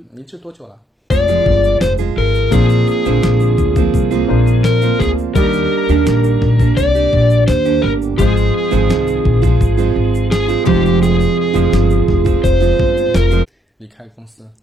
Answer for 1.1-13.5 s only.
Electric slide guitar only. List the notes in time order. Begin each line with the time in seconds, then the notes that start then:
1.10 D5
1.81 C5
2.18 A#4
2.52 G#4
4.65 A#4
5.00 G#4
5.35 A#4
6.77 D5
7.47 C5
7.82 A#4
8.18 G#4
10.31 G#4
10.67 G4
11.03 G#4
12.44 C5
13.15 A#4